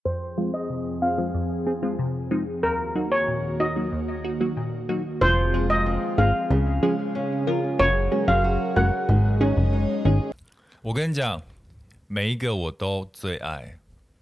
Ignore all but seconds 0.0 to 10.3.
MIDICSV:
0, 0, Header, 1, 6, 480
1, 0, Start_track
1, 0, Tempo, 645161
1, 39, Time_signature, 4, 2, 24, 8
1, 7680, End_track
2, 0, Start_track
2, 0, Title_t, "Steel pan"
2, 0, Program_c, 0, 114
2, 39, Note_on_c, 0, 72, 97
2, 113, Note_off_c, 0, 72, 0
2, 399, Note_on_c, 0, 75, 81
2, 473, Note_off_c, 0, 75, 0
2, 759, Note_on_c, 0, 77, 70
2, 833, Note_off_c, 0, 77, 0
2, 1959, Note_on_c, 0, 70, 94
2, 2034, Note_off_c, 0, 70, 0
2, 2319, Note_on_c, 0, 73, 81
2, 2393, Note_off_c, 0, 73, 0
2, 2680, Note_on_c, 0, 75, 73
2, 2754, Note_off_c, 0, 75, 0
2, 3879, Note_on_c, 0, 72, 106
2, 3953, Note_off_c, 0, 72, 0
2, 4240, Note_on_c, 0, 75, 91
2, 4314, Note_off_c, 0, 75, 0
2, 4600, Note_on_c, 0, 77, 77
2, 4674, Note_off_c, 0, 77, 0
2, 5800, Note_on_c, 0, 73, 107
2, 5874, Note_off_c, 0, 73, 0
2, 6160, Note_on_c, 0, 77, 88
2, 6234, Note_off_c, 0, 77, 0
2, 6519, Note_on_c, 0, 78, 80
2, 6593, Note_off_c, 0, 78, 0
2, 7680, End_track
3, 0, Start_track
3, 0, Title_t, "Nylon-string guitar"
3, 0, Program_c, 1, 24
3, 3880, Note_on_c, 1, 53, 87
3, 3884, Note_on_c, 1, 65, 72
3, 4120, Note_on_c, 1, 56, 66
3, 4360, Note_on_c, 1, 60, 65
3, 4592, Note_off_c, 1, 65, 0
3, 4601, Note_on_c, 1, 65, 64
3, 4841, Note_on_c, 1, 49, 88
3, 4887, Note_off_c, 1, 53, 0
3, 4888, Note_off_c, 1, 60, 0
3, 4888, Note_off_c, 1, 65, 0
3, 5078, Note_off_c, 1, 56, 0
3, 5081, Note_on_c, 1, 56, 63
3, 5321, Note_on_c, 1, 61, 69
3, 5561, Note_on_c, 1, 65, 67
3, 5801, Note_on_c, 1, 54, 85
3, 5806, Note_on_c, 1, 70, 75
3, 5848, Note_off_c, 1, 49, 0
3, 5848, Note_off_c, 1, 65, 0
3, 6037, Note_off_c, 1, 61, 0
3, 6040, Note_on_c, 1, 61, 64
3, 6280, Note_on_c, 1, 66, 69
3, 6302, Note_off_c, 1, 56, 0
3, 6511, Note_off_c, 1, 70, 0
3, 6520, Note_on_c, 1, 70, 67
3, 6760, Note_on_c, 1, 44, 87
3, 6808, Note_off_c, 1, 54, 0
3, 6808, Note_off_c, 1, 61, 0
3, 6808, Note_off_c, 1, 66, 0
3, 6808, Note_off_c, 1, 70, 0
3, 7000, Note_on_c, 1, 61, 65
3, 7240, Note_on_c, 1, 63, 66
3, 7479, Note_on_c, 1, 68, 68
3, 7680, Note_off_c, 1, 44, 0
3, 7680, Note_off_c, 1, 61, 0
3, 7680, Note_off_c, 1, 63, 0
3, 7680, Note_off_c, 1, 68, 0
3, 7680, End_track
4, 0, Start_track
4, 0, Title_t, "Analog synth pad"
4, 0, Program_c, 2, 89
4, 40, Note_on_c, 2, 41, 80
4, 40, Note_on_c, 2, 53, 74
4, 40, Note_on_c, 2, 60, 74
4, 40, Note_on_c, 2, 68, 92
4, 1940, Note_off_c, 2, 68, 0
4, 1941, Note_off_c, 2, 41, 0
4, 1941, Note_off_c, 2, 53, 0
4, 1941, Note_off_c, 2, 60, 0
4, 1959, Note_on_c, 2, 39, 82
4, 1959, Note_on_c, 2, 51, 77
4, 1959, Note_on_c, 2, 58, 76
4, 1959, Note_on_c, 2, 66, 89
4, 3860, Note_off_c, 2, 39, 0
4, 3860, Note_off_c, 2, 51, 0
4, 3860, Note_off_c, 2, 58, 0
4, 3860, Note_off_c, 2, 66, 0
4, 3880, Note_on_c, 2, 60, 77
4, 3880, Note_on_c, 2, 68, 83
4, 3881, Note_on_c, 2, 53, 84
4, 3881, Note_on_c, 2, 77, 92
4, 4830, Note_off_c, 2, 53, 0
4, 4830, Note_off_c, 2, 60, 0
4, 4841, Note_on_c, 2, 49, 79
4, 4841, Note_on_c, 2, 61, 76
4, 5781, Note_off_c, 2, 77, 0
4, 5790, Note_off_c, 2, 49, 0
4, 5790, Note_off_c, 2, 61, 0
4, 5799, Note_on_c, 2, 66, 76
4, 5800, Note_on_c, 2, 54, 85
4, 5800, Note_on_c, 2, 70, 89
4, 6750, Note_off_c, 2, 54, 0
4, 6750, Note_off_c, 2, 66, 0
4, 6750, Note_off_c, 2, 70, 0
4, 6760, Note_on_c, 2, 56, 85
4, 6760, Note_on_c, 2, 73, 77
4, 6760, Note_on_c, 2, 75, 92
4, 7680, Note_off_c, 2, 56, 0
4, 7680, Note_off_c, 2, 68, 0
4, 7680, Note_off_c, 2, 73, 0
4, 7680, Note_off_c, 2, 75, 0
4, 7680, End_track
5, 0, Start_track
5, 0, Title_t, "Synth stab"
5, 0, Program_c, 3, 62
5, 38, Note_on_c, 3, 41, 72
5, 279, Note_on_c, 3, 53, 74
5, 279, Note_on_c, 3, 56, 67
5, 279, Note_on_c, 3, 60, 67
5, 279, Note_on_c, 3, 65, 84
5, 375, Note_off_c, 3, 53, 0
5, 375, Note_off_c, 3, 56, 0
5, 375, Note_off_c, 3, 60, 0
5, 375, Note_off_c, 3, 65, 0
5, 396, Note_off_c, 3, 41, 0
5, 519, Note_on_c, 3, 48, 75
5, 759, Note_on_c, 3, 60, 75
5, 760, Note_on_c, 3, 65, 81
5, 807, Note_off_c, 3, 60, 0
5, 808, Note_off_c, 3, 65, 0
5, 876, Note_off_c, 3, 48, 0
5, 879, Note_on_c, 3, 53, 65
5, 879, Note_on_c, 3, 56, 63
5, 879, Note_on_c, 3, 60, 64
5, 880, Note_on_c, 3, 65, 74
5, 975, Note_off_c, 3, 53, 0
5, 975, Note_off_c, 3, 56, 0
5, 975, Note_off_c, 3, 60, 0
5, 975, Note_off_c, 3, 65, 0
5, 999, Note_on_c, 3, 41, 89
5, 1239, Note_on_c, 3, 60, 92
5, 1239, Note_on_c, 3, 68, 96
5, 1287, Note_off_c, 3, 60, 0
5, 1287, Note_off_c, 3, 68, 0
5, 1356, Note_off_c, 3, 41, 0
5, 1359, Note_on_c, 3, 53, 81
5, 1359, Note_on_c, 3, 56, 76
5, 1359, Note_on_c, 3, 60, 73
5, 1359, Note_on_c, 3, 65, 91
5, 1455, Note_off_c, 3, 53, 0
5, 1455, Note_off_c, 3, 56, 0
5, 1455, Note_off_c, 3, 60, 0
5, 1455, Note_off_c, 3, 65, 0
5, 1479, Note_on_c, 3, 48, 93
5, 1719, Note_on_c, 3, 53, 90
5, 1719, Note_on_c, 3, 56, 80
5, 1719, Note_on_c, 3, 60, 82
5, 1720, Note_on_c, 3, 63, 99
5, 1815, Note_off_c, 3, 53, 0
5, 1815, Note_off_c, 3, 56, 0
5, 1815, Note_off_c, 3, 60, 0
5, 1815, Note_off_c, 3, 63, 0
5, 1836, Note_off_c, 3, 48, 0
5, 1959, Note_on_c, 3, 39, 70
5, 2199, Note_on_c, 3, 54, 74
5, 2199, Note_on_c, 3, 58, 65
5, 2199, Note_on_c, 3, 63, 65
5, 2199, Note_on_c, 3, 66, 83
5, 2295, Note_off_c, 3, 54, 0
5, 2295, Note_off_c, 3, 58, 0
5, 2295, Note_off_c, 3, 63, 0
5, 2295, Note_off_c, 3, 66, 0
5, 2316, Note_off_c, 3, 39, 0
5, 2439, Note_on_c, 3, 46, 72
5, 2679, Note_on_c, 3, 63, 77
5, 2680, Note_on_c, 3, 66, 82
5, 2727, Note_off_c, 3, 63, 0
5, 2728, Note_off_c, 3, 66, 0
5, 2796, Note_off_c, 3, 46, 0
5, 2799, Note_on_c, 3, 58, 62
5, 2800, Note_on_c, 3, 54, 70
5, 2800, Note_on_c, 3, 63, 64
5, 2800, Note_on_c, 3, 66, 76
5, 2895, Note_off_c, 3, 58, 0
5, 2896, Note_off_c, 3, 54, 0
5, 2896, Note_off_c, 3, 63, 0
5, 2896, Note_off_c, 3, 66, 0
5, 2919, Note_on_c, 3, 39, 86
5, 3159, Note_on_c, 3, 63, 86
5, 3159, Note_on_c, 3, 66, 98
5, 3207, Note_off_c, 3, 63, 0
5, 3207, Note_off_c, 3, 66, 0
5, 3276, Note_off_c, 3, 39, 0
5, 3279, Note_on_c, 3, 54, 82
5, 3280, Note_on_c, 3, 58, 76
5, 3280, Note_on_c, 3, 63, 75
5, 3280, Note_on_c, 3, 66, 92
5, 3375, Note_off_c, 3, 54, 0
5, 3375, Note_off_c, 3, 58, 0
5, 3375, Note_off_c, 3, 63, 0
5, 3375, Note_off_c, 3, 66, 0
5, 3400, Note_on_c, 3, 46, 89
5, 3640, Note_on_c, 3, 54, 83
5, 3640, Note_on_c, 3, 58, 78
5, 3640, Note_on_c, 3, 63, 81
5, 3640, Note_on_c, 3, 66, 94
5, 3735, Note_off_c, 3, 54, 0
5, 3736, Note_off_c, 3, 58, 0
5, 3736, Note_off_c, 3, 63, 0
5, 3736, Note_off_c, 3, 66, 0
5, 3757, Note_off_c, 3, 46, 0
5, 4120, Note_on_c, 3, 53, 76
5, 4120, Note_on_c, 3, 56, 68
5, 4120, Note_on_c, 3, 60, 69
5, 4120, Note_on_c, 3, 65, 70
5, 4120, Note_on_c, 3, 68, 83
5, 4215, Note_off_c, 3, 53, 0
5, 4216, Note_off_c, 3, 56, 0
5, 4216, Note_off_c, 3, 60, 0
5, 4216, Note_off_c, 3, 65, 0
5, 4216, Note_off_c, 3, 68, 0
5, 4600, Note_on_c, 3, 53, 75
5, 4600, Note_on_c, 3, 56, 71
5, 4601, Note_on_c, 3, 60, 74
5, 4601, Note_on_c, 3, 65, 71
5, 4601, Note_on_c, 3, 68, 87
5, 4696, Note_off_c, 3, 53, 0
5, 4696, Note_off_c, 3, 56, 0
5, 4696, Note_off_c, 3, 60, 0
5, 4696, Note_off_c, 3, 65, 0
5, 4696, Note_off_c, 3, 68, 0
5, 5080, Note_on_c, 3, 53, 93
5, 5080, Note_on_c, 3, 56, 86
5, 5080, Note_on_c, 3, 61, 82
5, 5081, Note_on_c, 3, 65, 85
5, 5081, Note_on_c, 3, 68, 100
5, 5176, Note_off_c, 3, 53, 0
5, 5176, Note_off_c, 3, 56, 0
5, 5176, Note_off_c, 3, 61, 0
5, 5176, Note_off_c, 3, 65, 0
5, 5176, Note_off_c, 3, 68, 0
5, 5560, Note_on_c, 3, 53, 90
5, 5560, Note_on_c, 3, 56, 84
5, 5560, Note_on_c, 3, 61, 85
5, 5560, Note_on_c, 3, 65, 84
5, 5560, Note_on_c, 3, 70, 101
5, 5655, Note_off_c, 3, 61, 0
5, 5656, Note_off_c, 3, 53, 0
5, 5656, Note_off_c, 3, 56, 0
5, 5656, Note_off_c, 3, 65, 0
5, 5656, Note_off_c, 3, 70, 0
5, 6039, Note_on_c, 3, 56, 76
5, 6039, Note_on_c, 3, 58, 70
5, 6039, Note_on_c, 3, 61, 69
5, 6039, Note_on_c, 3, 66, 68
5, 6039, Note_on_c, 3, 68, 81
5, 6135, Note_off_c, 3, 56, 0
5, 6135, Note_off_c, 3, 58, 0
5, 6135, Note_off_c, 3, 61, 0
5, 6135, Note_off_c, 3, 66, 0
5, 6135, Note_off_c, 3, 68, 0
5, 6519, Note_on_c, 3, 56, 79
5, 6519, Note_on_c, 3, 58, 71
5, 6519, Note_on_c, 3, 61, 72
5, 6519, Note_on_c, 3, 66, 72
5, 6519, Note_on_c, 3, 70, 85
5, 6615, Note_off_c, 3, 56, 0
5, 6615, Note_off_c, 3, 58, 0
5, 6615, Note_off_c, 3, 61, 0
5, 6615, Note_off_c, 3, 66, 0
5, 6615, Note_off_c, 3, 70, 0
5, 6999, Note_on_c, 3, 51, 94
5, 6999, Note_on_c, 3, 56, 86
5, 6999, Note_on_c, 3, 61, 85
5, 6999, Note_on_c, 3, 63, 86
5, 6999, Note_on_c, 3, 68, 101
5, 7095, Note_off_c, 3, 51, 0
5, 7095, Note_off_c, 3, 56, 0
5, 7095, Note_off_c, 3, 61, 0
5, 7095, Note_off_c, 3, 63, 0
5, 7095, Note_off_c, 3, 68, 0
5, 7480, Note_on_c, 3, 51, 89
5, 7480, Note_on_c, 3, 56, 86
5, 7480, Note_on_c, 3, 61, 84
5, 7480, Note_on_c, 3, 63, 80
5, 7480, Note_on_c, 3, 68, 96
5, 7575, Note_off_c, 3, 51, 0
5, 7575, Note_off_c, 3, 56, 0
5, 7576, Note_off_c, 3, 61, 0
5, 7576, Note_off_c, 3, 63, 0
5, 7576, Note_off_c, 3, 68, 0
5, 7680, End_track
6, 0, Start_track
6, 0, Title_t, "Analog synth bass"
6, 0, Program_c, 4, 38
6, 3880, Note_on_c, 4, 29, 113
6, 4450, Note_off_c, 4, 29, 0
6, 4599, Note_on_c, 4, 32, 92
6, 4710, Note_off_c, 4, 32, 0
6, 4839, Note_on_c, 4, 37, 109
6, 5060, Note_off_c, 4, 37, 0
6, 5799, Note_on_c, 4, 30, 110
6, 6019, Note_off_c, 4, 30, 0
6, 6159, Note_on_c, 4, 30, 88
6, 6380, Note_off_c, 4, 30, 0
6, 6519, Note_on_c, 4, 30, 87
6, 6629, Note_off_c, 4, 30, 0
6, 6760, Note_on_c, 4, 32, 108
6, 7090, Note_off_c, 4, 32, 0
6, 7120, Note_on_c, 4, 30, 95
6, 7340, Note_off_c, 4, 30, 0
6, 7480, Note_on_c, 4, 32, 100
6, 7590, Note_off_c, 4, 32, 0
6, 7680, End_track
0, 0, End_of_file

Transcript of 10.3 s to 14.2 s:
我跟你讲，每一个我都最爱。